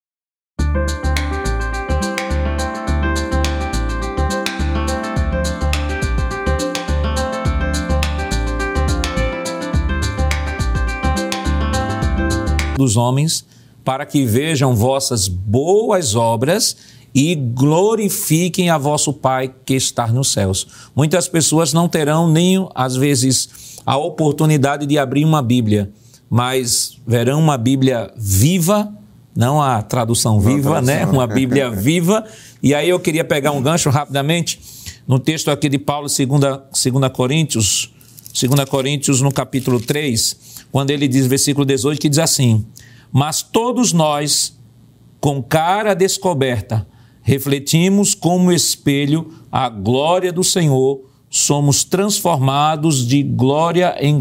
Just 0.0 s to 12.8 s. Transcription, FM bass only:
0.59 0.94 D2 medium
1.04 1.38 D2 medium
1.45 1.80 A1 medium
1.90 1.98 D2 medium
2.31 2.66 D2 medium
2.88 3.23 D2 medium
3.33 3.66 D2 medium
3.73 4.08 A1 medium
4.18 4.26 D2 medium
4.59 4.94 D2 medium
5.17 5.52 D2 loud
5.62 5.95 D2 medium
6.02 6.37 A1 medium
6.47 6.55 D2 medium
6.89 7.23 D2 medium
7.45 7.80 D2 loud
7.89 8.23 D2 medium
8.31 8.66 A1 medium
8.76 9.09 D2 medium
9.17 9.27 A1 medium
9.74 10.09 D2 medium
10.19 10.52 D2 medium
10.59 10.94 A1 medium
11.04 11.12 D2 loud
11.46 11.80 D2 medium
12.02 12.37 D2 medium
12.47 12.77 D2 medium

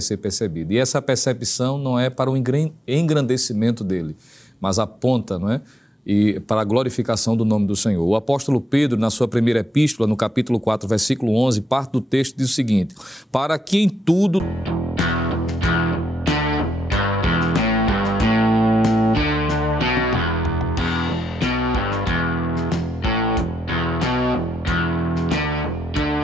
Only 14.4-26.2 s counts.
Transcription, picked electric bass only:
14.40 14.64 E1 medium
14.66 14.96 E1 medium
14.98 15.29 E1 medium
15.31 15.61 E1 medium
15.63 15.93 E1 loud
15.96 16.26 E1 medium
16.27 16.57 D2 medium
16.59 16.90 E1 medium
16.91 17.22 G1 medium
17.24 17.54 E1 medium
17.56 17.86 A1 medium
17.88 18.18 G1 medium
18.20 19.13 A1 medium
19.16 19.77 D2 loud
19.81 20.12 B1 medium
20.13 20.75 E1 medium
20.77 21.08 E1 medium
21.10 21.41 E1 medium
21.42 21.73 B1 medium
21.74 22.05 G1 medium
22.06 22.68 E1 medium
22.72 23.03 E1 medium
23.04 23.35 A1 medium
23.37 23.67 E1 medium
23.70 24.00 E1 medium
24.02 24.32 B1 medium
24.35 24.65 E1 medium
24.67 25.28 E1 medium
25.31 25.62 D2 medium
25.64 25.94 E1 medium
25.96 26.23 D2 medium

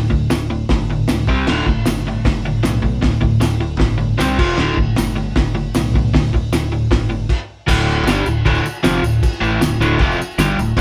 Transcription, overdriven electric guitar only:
0.10 0.28 D2 medium
0.10 0.28 A2 medium
0.30 0.48 D2 medium
0.30 0.48 A2 medium
0.50 0.68 D2 medium
0.50 0.68 A2 medium
0.70 0.88 D2 medium
0.70 0.88 A2 medium
0.90 1.07 D2 medium
0.90 1.07 A2 medium
1.08 1.26 D2 medium
1.08 1.26 A2 medium
1.28 1.46 C3 medium
1.28 1.46 G3 medium
1.28 1.47 C4 medium
1.48 1.66 D2 medium
1.48 1.66 A2 medium
1.48 1.66 D3 medium
1.68 1.85 D2 medium
1.68 1.85 A2 medium
1.86 2.04 D2 medium
1.86 2.04 A2 medium
2.07 2.24 D2 medium
2.07 2.24 A2 medium
2.25 2.43 D2 medium
2.25 2.43 A2 medium
2.45 2.62 D2 medium
2.45 2.62 A2 medium
2.63 2.81 D2 medium
2.63 2.81 A2 medium
2.83 3.01 D2 medium
2.83 3.01 A2 medium
3.02 3.20 D2 medium
3.02 3.20 A2 medium
3.21 3.39 D2 medium
3.21 3.39 A2 medium
3.40 3.58 D2 medium
3.40 3.59 A2 medium
3.60 3.77 D2 medium
3.60 3.78 A2 medium
3.79 3.96 D2 medium
3.79 3.97 A2 medium
3.98 4.16 D2 medium
3.98 4.16 A2 medium
4.18 4.37 C3 medium
4.18 4.37 G3 loud
4.18 4.37 C4 loud
4.38 4.57 F2 medium
4.38 4.57 C3 medium
4.38 4.57 F3 loud
4.58 4.76 D2 medium
4.58 4.76 A2 medium
4.58 4.77 D3 medium
4.77 4.95 D2 medium
4.77 4.95 A2 medium
4.97 5.15 D2 medium
4.97 5.15 A2 medium
5.16 5.34 D2 medium
5.16 5.34 A2 medium
5.37 5.54 D2 medium
5.37 5.54 A2 medium
5.55 5.73 D2 medium
5.55 5.73 A2 medium
5.76 5.93 D2 medium
5.76 5.93 A2 medium
5.95 6.12 D2 medium
5.95 6.12 A2 medium
6.14 6.31 D2 medium
6.14 6.31 A2 medium
6.34 6.51 D2 medium
6.34 6.51 A2 medium
6.53 6.70 D2 medium
6.53 6.70 A2 medium
6.72 6.89 D2 medium
6.72 6.89 A2 medium
6.91 7.08 D2 medium
6.91 7.09 A2 medium
7.09 7.27 D2 medium
7.09 7.27 A2 medium
7.67 8.05 D2 medium
7.67 8.06 A2 loud
7.67 8.06 D3 loud
8.06 8.25 G2 medium
8.06 8.26 D3 loud
8.06 8.26 G3 loud
8.26 8.42 D2 medium
8.26 8.42 A2 medium
8.45 8.63 D2 loud
8.45 8.64 A2 loud
8.45 8.64 D3 loud
8.65 muted overdriven electric guitar stroke medium
8.83 9.02 F2 medium
8.83 9.02 C3 loud
8.83 9.03 F3 loud
9.03 9.19 D2 medium
9.03 9.19 A2 medium
9.41 9.60 A2 loud
9.41 9.60 E3 loud
9.41 9.61 A3 loud
9.62 9.77 D2 medium
9.62 9.77 A2 medium
9.81 9.99 D2 medium
9.81 10.00 A2 loud
9.81 10.00 D3 loud
10.00 10.19 F2 loud
10.00 10.19 C3 loud
10.00 10.19 F3 loud
10.20 muted overdriven electric guitar stroke medium
10.38 10.57 G2 loud
10.38 10.58 D3 loud
10.38 10.58 G3 loud
10.59 10.73 D2 medium
10.59 10.74 A2 medium
10.77 10.80 D2 loud

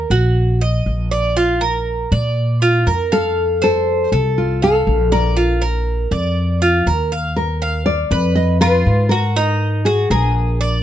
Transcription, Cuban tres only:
0.11 0.59 F#4 medium
0.61 1.10 D#5 medium
1.11 1.36 D5 medium
1.37 1.61 F4 medium
1.61 2.10 A#4 medium
2.12 2.60 D5 medium
2.62 2.86 F4 medium
2.87 3.11 A#4 medium
3.12 3.60 F5 medium
3.62 4.10 C5 medium
4.12 4.61 A4 medium
4.62 5.11 F5 medium
5.12 5.36 D5 medium
5.37 5.61 F4 medium
5.62 6.10 A#4 medium
6.12 6.60 D5 medium
6.62 6.86 F4 medium
6.87 7.11 A#4 medium
7.12 7.36 F5 medium
7.62 8.10 F5 medium
8.11 8.60 B4 medium
8.62 9.10 F4 medium
9.11 9.35 F#4 medium
9.36 9.85 D#4 medium
9.86 10.10 F#4 medium
10.11 10.59 G#4 medium
10.61 10.83 D5 medium

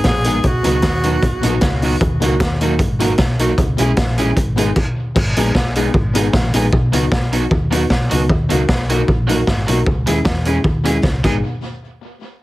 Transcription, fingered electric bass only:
0.05 0.38 A#1 medium
0.44 0.62 B1 loud
0.65 0.81 C#2 medium
0.83 1.17 D#2 medium
1.22 1.40 B1 medium
1.43 1.59 A#1 loud
1.62 1.95 C#2 medium
2.01 2.19 D#2 loud
2.22 2.38 C#2 medium
2.40 2.81 D#2 medium
2.79 3.13 G#1 medium
3.19 3.52 B1 medium
3.58 3.76 C#2 loud
3.79 3.95 B1 loud
3.97 4.31 A#1 loud
4.37 4.70 G#1 loud
5.16 5.33 G#1 loud
5.37 5.52 A#1 loud
5.94 6.27 G#1 loud
6.34 6.51 A#1 medium
6.54 6.70 A#1 medium
6.73 6.94 B1 loud
6.94 7.09 C#2 loud
7.12 7.45 B1 medium
7.51 7.84 D#2 loud
7.91 8.08 B1 medium
8.12 8.27 C#2 loud
8.29 8.47 D#2 loud
8.51 8.66 C#2 loud
8.69 9.02 B1 loud
9.08 9.41 A#1 medium
9.48 9.65 G#1 medium
9.68 9.84 B1 medium
9.87 10.04 C#2 loud
10.08 10.23 D#2 medium
10.25 10.58 E2 medium
10.64 10.97 D#2 medium
11.03 11.21 C#2 medium
11.24 11.41 G#1 medium

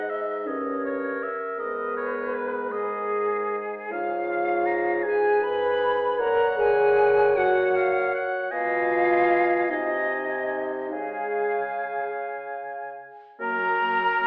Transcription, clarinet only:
0.00 0.46 B4 soft
0.46 3.59 A#4 medium
3.91 5.07 C#5 medium
5.05 6.20 B4 medium
6.20 8.48 C#5 medium
8.51 9.68 D#5 medium
9.70 10.60 D#5 medium
10.91 13.02 F5 medium

